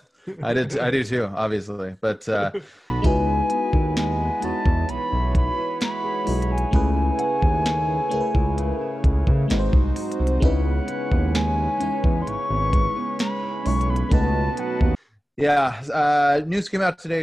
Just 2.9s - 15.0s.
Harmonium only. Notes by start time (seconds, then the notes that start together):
Already playing: F#4 B4 D#5 A5
3.04 B3
4.88 C#5
6.73 A3 E4
9.50 F#4 C5 D#5
10.42 C#4 B4 C#5
14.11 F#4 D#5 A5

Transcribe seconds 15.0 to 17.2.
yeah, uh, news came out today.